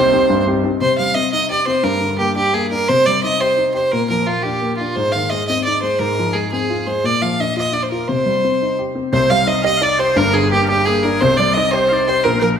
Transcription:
Already playing: grand piano C2 C3 C4 D#4 G4, five-string banjo C5, fiddle C5, bagpipes C5
0.12 grand piano C4 D#4 G4
0.30 grand piano G2
0.47 grand piano C4 D#4 G4
0.64 grand piano C4 D#4 G4
0.81 grand piano C3, fiddle C5
0.98 grand piano G3, fiddle F5
1.15 grand piano C4, fiddle D#5
1.32 grand piano D#4, fiddle D#5
1.50 grand piano G4, fiddle D5
1.67 grand piano C4, fiddle C5
1.83 grand piano G2, fiddle A#4
2.01 grand piano D3
2.18 grand piano A#3, fiddle G4
2.36 grand piano D4, fiddle G4
2.53 grand piano A#3, fiddle G#4
2.70 grand piano D4, fiddle A#4
2.88 grand piano C3, fiddle C5
3.06 grand piano G3, fiddle D5
3.23 grand piano D#4, fiddle D#5
3.40 grand piano G4, fiddle C5
3.57 grand piano D#4
3.74 grand piano G4, fiddle C5
3.91 grand piano A#2, fiddle A#4
4.09 grand piano F3, fiddle A#4
4.27 grand piano A#3, fiddle F4
4.43 grand piano D4, fiddle G4
4.62 grand piano A#3
4.77 fiddle F4
4.81 grand piano D4
4.95 grand piano G#2, fiddle C5
5.12 grand piano D#3, fiddle F5
5.30 grand piano G#3, fiddle D#5
5.48 grand piano C4, fiddle D#5
5.64 grand piano D#4, fiddle D5
5.82 grand piano G#3, fiddle C5
5.99 grand piano G#2, fiddle A#4
6.19 grand piano F3
6.33 grand piano G#3, fiddle G#4
6.52 grand piano C4, fiddle G#4
6.70 grand piano F4
6.86 grand piano G#3, fiddle C5
7.04 grand piano A#2, fiddle D5
7.22 grand piano F3, fiddle F5
7.40 grand piano D4, fiddle D#5
7.56 grand piano F4, fiddle D#5
7.72 grand piano D4, fiddle D5
7.83 fiddle C5
7.90 grand piano F4, fiddle A#4
8.08 grand piano C3, fiddle C5
8.26 grand piano G3
8.44 grand piano C4
8.62 grand piano D#4
8.79 grand piano G4
8.95 grand piano C4
9.12 grand piano C2 C3, bagpipes C5, five-string banjo C5, fiddle C5
9.30 grand piano G3, bagpipes F5, fiddle F5, five-string banjo F5
9.46 grand piano D#4, bagpipes D#5, five-string banjo D#5, fiddle D#5
9.62 grand piano G4, five-string banjo D#5, fiddle D#5, bagpipes D#5 F5
9.77 grand piano D#4, bagpipes F5
9.82 five-string banjo D5, bagpipes D5, fiddle D5
9.98 grand piano G4, bagpipes C5, fiddle C5, five-string banjo C5
10.16 grand piano G1 G2, fiddle A#4, bagpipes A#4, five-string banjo A#4
10.33 grand piano D3, five-string banjo G#4, fiddle G#4, bagpipes G#4
10.51 grand piano A#3, fiddle G4, five-string banjo G4, bagpipes G4
10.65 fiddle G4, five-string banjo G4, bagpipes G4 A#4
10.70 grand piano D4
10.85 grand piano A#3, fiddle G#4, five-string banjo G#4, bagpipes G#4
11.02 grand piano D4, fiddle A#4, five-string banjo A#4
11.21 grand piano C2 C3, fiddle C5, five-string banjo C5, bagpipes C5
11.37 grand piano G3, fiddle D5, five-string banjo D5, bagpipes D5
11.54 grand piano D#4, fiddle D#5, five-string banjo D#5
11.58 bagpipes D#5
11.71 grand piano G4, fiddle C5, five-string banjo C5, bagpipes C5
11.89 grand piano D#4, bagpipes F5
11.93 bagpipes D5
12.06 grand piano G4, fiddle C5, bagpipes C5, five-string banjo C5
12.24 grand piano A#1 A#2, fiddle A#4, five-string banjo A#4, bagpipes A#4
12.39 grand piano F3, fiddle A#4, five-string banjo A#4, bagpipes A#4 C5

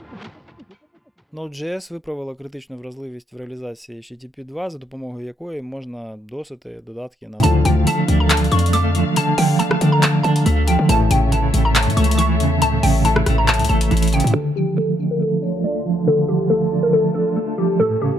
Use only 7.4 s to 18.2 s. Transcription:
Already playing: string section A4
7.43 808-style bass D2, brass ensemble A2 D3 F3, string section D3 D4 F5, clean electric guitar D3, synth pluck A5, closed hi-hat
7.65 808-style bass D2, clean electric guitar F3, synth pluck G5, closed hi-hat
7.87 clean electric guitar A3, synth pluck A5, closed hi-hat
8.08 808-style bass D2, clean electric guitar D4, closed hi-hat
8.20 synth pluck A#5
8.30 synth pluck A5, clap, closed hi-hat
8.37 closed hi-hat
8.44 closed hi-hat
8.52 808-style bass F2, clean electric guitar D4, synth pluck C#6, closed hi-hat
8.59 closed hi-hat
8.66 closed hi-hat
8.73 clean electric guitar A3, synth pluck D6, closed hi-hat
8.95 clean electric guitar F3, closed hi-hat
9.16 clean electric guitar D3, synth pluck A5, closed hi-hat
9.38 808-style bass D3, clean electric guitar F3, synth pluck G5, open hi-hat
9.59 clean electric guitar A3, synth pluck A5, closed hi-hat
9.71 cross-stick
9.81 808-style bass D3, clean electric guitar D4, closed hi-hat
9.92 synth pluck A#5
10.03 synth pluck A5, clap, closed hi-hat
10.23 808-style bass D3, clean electric guitar D4, synth pluck A5, closed hi-hat
10.36 closed hi-hat
10.46 808-style bass D2, clean electric guitar A3, closed hi-hat
10.67 clean electric guitar F3, synth pluck G5, closed hi-hat
10.79 808-style bass D3
10.89 808-style bass A1, brass ensemble A2 C#3 E3, clean electric guitar A2, string section A3 A4 C#5 E5, synth pluck A5, closed hi-hat
11.11 808-style bass A1, clean electric guitar C#3, synth pluck G5, closed hi-hat
11.32 clean electric guitar E3, synth pluck A5, closed hi-hat
11.54 808-style bass A1, clean electric guitar A3, closed hi-hat
11.65 synth pluck A#5
11.75 synth pluck A5, clap, closed hi-hat
11.83 closed hi-hat
11.87 808-style bass A2, closed hi-hat
11.97 808-style bass C#2, clean electric guitar A3, synth pluck C#6, closed hi-hat
12.04 closed hi-hat
12.11 closed hi-hat
12.18 clean electric guitar E3, synth pluck C#6, closed hi-hat
12.40 808-style bass E2, clean electric guitar C#3, closed hi-hat
12.62 808-style bass C#2, clean electric guitar A2, synth pluck A5, closed hi-hat
12.83 808-style bass A1, clean electric guitar C#3, synth pluck G5, open hi-hat
13.05 clean electric guitar E3, synth pluck A5, closed hi-hat
13.16 cross-stick
13.26 808-style bass A1, clean electric guitar A3, cross-stick, closed hi-hat
13.38 synth pluck A#5
13.48 synth pluck A5, clap, closed hi-hat
13.54 closed hi-hat
13.59 808-style bass C#2, closed hi-hat
13.65 closed hi-hat
13.69 808-style bass A1, clean electric guitar A3, synth pluck A5, closed hi-hat
13.81 closed hi-hat
13.91 808-style bass A1, clean electric guitar E3, closed hi-hat
13.97 closed hi-hat
14.02 closed hi-hat
14.08 closed hi-hat
14.12 clean electric guitar C#3, synth pluck G5, closed hi-hat
14.20 closed hi-hat
14.24 808-style bass A2, closed hi-hat
14.34 string section D2 D3 F4 A4, clean electric guitar D3, synth pluck A4
14.56 clean electric guitar F3, synth pluck G4
14.77 clean electric guitar A3, synth pluck A4
14.99 clean electric guitar D4
15.11 synth pluck A#4
15.21 synth pluck A4
15.42 clean electric guitar D4, synth pluck C#5
15.64 clean electric guitar A3, synth pluck D5
15.85 clean electric guitar F3
16.07 clean electric guitar D3, synth pluck A4
16.28 clean electric guitar F3, synth pluck G4
16.50 clean electric guitar A3, synth pluck A4
16.72 clean electric guitar D4
16.83 synth pluck A#4
16.93 synth pluck A4
17.14 clean electric guitar D4, synth pluck A4
17.36 clean electric guitar A3
17.58 clean electric guitar F3, synth pluck G4
17.79 string section A2 E3 C#4, clean electric guitar A2, synth pluck A4
18.01 clean electric guitar C#3, synth pluck G4

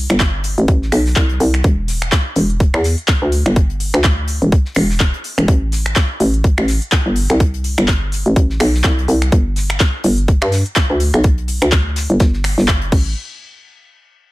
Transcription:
0.10 fm bass G1, finger snap, closed hi-hat
0.20 kick, snare, clap, closed hi-hat
0.44 closed hi-hat, open hi-hat
0.58 fm bass A1, closed hi-hat
0.68 fm bass A1, kick, closed hi-hat
0.82 snare
0.92 fm bass B1, finger snap, closed hi-hat, open hi-hat
1.06 snare, open hi-hat
1.16 fm bass C2, kick, snare, clap, closed hi-hat
1.29 closed hi-hat
1.40 fm bass C2, closed hi-hat, open hi-hat
1.54 finger snap, closed hi-hat
1.64 fm bass E1, kick, closed hi-hat
1.88 snare, closed hi-hat, open hi-hat
2.02 finger snap, closed hi-hat
2.12 kick, snare, clap, closed hi-hat
2.36 fm bass E1, closed hi-hat, open hi-hat
2.50 closed hi-hat
2.60 kick, closed hi-hat
2.74 fm bass E2, finger snap
2.84 snare, closed hi-hat, open hi-hat
2.98 closed hi-hat
3.08 kick, snare, clap, closed hi-hat
3.22 fm bass D2
3.32 closed hi-hat, open hi-hat
3.46 fm bass G1, finger snap, closed hi-hat
3.56 kick, closed hi-hat
3.70 closed hi-hat
3.80 closed hi-hat, open hi-hat
3.94 fm bass D2, finger snap, closed hi-hat
4.04 kick, snare, clap, closed hi-hat
4.28 closed hi-hat, open hi-hat
4.42 fm bass E1, closed hi-hat
4.52 kick, closed hi-hat
4.65 snare
4.75 fm bass E1, finger snap, closed hi-hat, open hi-hat
4.90 snare, open hi-hat
5.00 kick, snare, clap, closed hi-hat
5.14 closed hi-hat
5.24 closed hi-hat, open hi-hat
5.38 fm bass E1, finger snap, closed hi-hat
5.48 fm bass A1, kick, closed hi-hat
5.72 snare, closed hi-hat, open hi-hat
5.86 finger snap, closed hi-hat
5.96 kick, snare, clap, closed hi-hat
6.20 fm bass A1, closed hi-hat, open hi-hat
6.34 closed hi-hat
6.44 kick, closed hi-hat
6.58 fm bass A1, finger snap
6.68 snare, closed hi-hat, open hi-hat
6.82 closed hi-hat
6.92 kick, snare, clap, closed hi-hat
7.06 fm bass G1
7.16 closed hi-hat, open hi-hat
7.30 fm bass C2, finger snap, closed hi-hat
7.40 kick, closed hi-hat
7.54 closed hi-hat
7.64 closed hi-hat, open hi-hat
7.78 fm bass G1, finger snap, closed hi-hat
7.88 kick, snare, clap, closed hi-hat
8.12 closed hi-hat, open hi-hat
8.26 fm bass A1, closed hi-hat
8.36 fm bass A1, kick, closed hi-hat
8.50 snare
8.60 fm bass B1, finger snap, closed hi-hat, open hi-hat
8.74 snare, open hi-hat
8.84 fm bass C2, kick, snare, clap, closed hi-hat
8.99 closed hi-hat
9.08 fm bass C2, closed hi-hat, open hi-hat
9.22 finger snap, closed hi-hat
9.32 fm bass G1, kick, closed hi-hat
9.56 snare, closed hi-hat, open hi-hat
9.70 finger snap, closed hi-hat
9.80 kick, snare, clap, closed hi-hat
10.04 fm bass G1, closed hi-hat, open hi-hat
10.18 closed hi-hat
10.28 kick, closed hi-hat
10.42 fm bass G2, finger snap
10.52 snare, closed hi-hat, open hi-hat
10.66 closed hi-hat
10.76 kick, snare, clap, closed hi-hat
10.90 fm bass D2
11.00 closed hi-hat, open hi-hat
11.14 fm bass B1, finger snap, closed hi-hat
11.24 kick, closed hi-hat
11.38 closed hi-hat
11.48 closed hi-hat, open hi-hat
11.62 fm bass D2, finger snap, closed hi-hat
11.72 kick, snare, clap, closed hi-hat
11.96 snare, closed hi-hat, open hi-hat
12.10 fm bass G1, closed hi-hat
12.20 fm bass G1, kick, snare, closed hi-hat
12.33 snare
12.44 finger snap, closed hi-hat, open hi-hat
12.58 fm bass G1, snare, open hi-hat
12.68 kick, snare, clap, closed hi-hat
12.82 closed hi-hat
12.92 fm bass A1, kick, crash

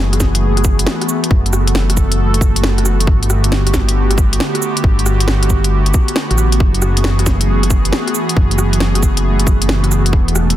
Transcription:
Already playing: detuned saw bass F#1, analog synth pad E3 A3 B3 F#4 G#4
0.13 cross-stick, closed hi-hat
0.20 kick, snare, cabasa
0.35 closed hi-hat
0.57 cross-stick, closed hi-hat
0.64 kick, cabasa
0.79 closed hi-hat
0.87 snare
1.01 cross-stick, closed hi-hat
1.09 cabasa
1.24 closed hi-hat
1.31 detuned saw bass F#1, analog synth pad A4, kick
1.46 closed hi-hat
1.53 cross-stick, cabasa
1.68 closed hi-hat
1.75 snare
1.90 cross-stick, closed hi-hat
1.97 kick, cabasa
2.12 closed hi-hat
2.34 closed hi-hat
2.41 detuned saw bass F#1, kick, cabasa
2.56 detuned saw bass F#1, closed hi-hat
2.64 snare
2.78 cross-stick, closed hi-hat
2.86 cross-stick, cabasa
3.00 closed hi-hat
3.06 detuned saw bass G1, analog synth pad D3 B3 G4, kick
3.23 closed hi-hat
3.30 cross-stick, cabasa
3.44 closed hi-hat
3.52 snare
3.67 cross-stick, closed hi-hat
3.74 kick, snare, cabasa
3.89 closed hi-hat
4.11 cross-stick, closed hi-hat
4.18 kick, cabasa
4.33 closed hi-hat
4.40 snare
4.55 cross-stick, closed hi-hat
4.62 cabasa
4.77 closed hi-hat
4.84 detuned saw bass G1, kick
4.99 closed hi-hat
5.06 cross-stick, cabasa
5.20 closed hi-hat
5.28 snare
5.43 cross-stick, closed hi-hat
5.50 kick, cabasa
5.64 closed hi-hat
5.86 closed hi-hat
5.94 kick, cabasa
6.08 closed hi-hat
6.16 snare
6.31 detuned saw bass A1, cross-stick, closed hi-hat
6.38 cross-stick, cabasa
6.52 closed hi-hat
6.60 detuned saw bass F#1, analog synth pad E3 A3 G#4, kick
6.74 closed hi-hat
6.82 cross-stick, cabasa
6.97 closed hi-hat
7.04 snare
7.19 cross-stick, closed hi-hat
7.26 kick, snare, cabasa
7.41 closed hi-hat
7.63 cross-stick, closed hi-hat
7.70 kick, cabasa
7.85 closed hi-hat
7.93 snare
8.08 cross-stick, closed hi-hat
8.15 cabasa
8.29 closed hi-hat
8.36 detuned saw bass F#1, kick
8.51 closed hi-hat
8.58 cross-stick, cabasa
8.73 closed hi-hat
8.80 snare
8.95 cross-stick, closed hi-hat
9.03 kick, cabasa
9.17 closed hi-hat
9.40 closed hi-hat
9.47 detuned saw bass F#1, kick, cabasa
9.62 detuned saw bass F#1, closed hi-hat
9.69 snare
9.84 cross-stick, closed hi-hat
9.92 cross-stick, cabasa
10.06 closed hi-hat
10.13 detuned saw bass E1, analog synth pad D4 A4, kick
10.28 closed hi-hat
10.36 cross-stick, cabasa
10.50 closed hi-hat

